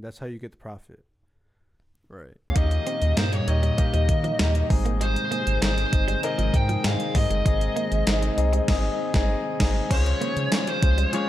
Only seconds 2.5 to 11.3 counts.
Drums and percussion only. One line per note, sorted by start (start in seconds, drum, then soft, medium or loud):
2.56 kick loud
2.56 closed hi-hat medium
2.71 closed hi-hat soft
2.87 closed hi-hat medium
3.02 closed hi-hat medium
3.17 snare loud
3.17 closed hi-hat medium
3.33 closed hi-hat medium
3.48 closed hi-hat medium
3.63 closed hi-hat soft
3.78 kick medium
3.78 closed hi-hat medium
3.94 closed hi-hat medium
4.09 kick medium
4.09 closed hi-hat medium
4.24 closed hi-hat soft
4.39 snare loud
4.39 closed hi-hat medium
4.55 closed hi-hat soft
4.70 kick loud
4.70 open hi-hat medium
4.86 closed hi-hat medium
5.01 closed hi-hat medium
5.16 closed hi-hat soft
5.32 closed hi-hat medium
5.47 closed hi-hat medium
5.62 snare loud
5.62 closed hi-hat loud
5.78 closed hi-hat medium
5.93 kick medium
5.93 closed hi-hat medium
6.08 closed hi-hat medium
6.23 closed hi-hat medium
6.39 closed hi-hat medium
6.54 kick medium
6.54 closed hi-hat medium
6.69 closed hi-hat soft
6.84 snare loud
6.84 closed hi-hat medium
7.00 closed hi-hat soft
7.15 kick medium
7.15 open hi-hat medium
7.31 closed hi-hat medium
7.46 kick loud
7.46 closed hi-hat medium
7.61 closed hi-hat medium
7.77 closed hi-hat medium
7.92 closed hi-hat medium
8.07 snare loud
8.07 closed hi-hat loud
8.23 closed hi-hat medium
8.38 closed hi-hat medium
8.53 closed hi-hat soft
8.68 kick loud
8.68 snare loud
8.68 crash medium
9.14 kick loud
9.14 snare loud
9.60 kick loud
9.60 snare loud
9.60 crash medium
9.91 kick loud
9.91 closed hi-hat medium
9.91 crash loud
10.06 closed hi-hat medium
10.21 closed hi-hat medium
10.37 closed hi-hat medium
10.52 snare loud
10.52 closed hi-hat loud
10.52 tambourine medium
10.67 closed hi-hat medium
10.83 kick loud
10.83 closed hi-hat medium
10.98 closed hi-hat medium
11.13 closed hi-hat medium